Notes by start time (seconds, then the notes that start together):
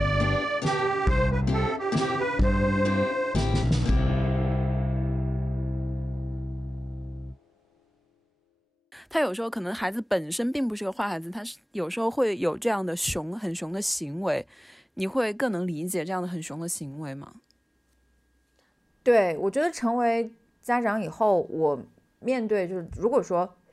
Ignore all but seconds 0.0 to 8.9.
Already playing: G1 D5
0.03 ride
0.20 B3 D4 G4, ride
0.62 B3 D4 G4, snare, ride
1.07 C2 C5, kick, ride
1.32 B4
1.47 C4 E4 G4, ride
1.53 A4
1.79 G4
1.92 C4 E4 G4, snare, ride
1.99 G4
2.20 B4
2.39 G2, kick, ride
2.43 C5
2.66 ride
2.85 C4 E4 G4, ride
3.34 A1 C4 E4 G4, snare
3.54 snare
3.63 B1
3.71 snare
3.86 C2 C4 E4 G4, kick, crash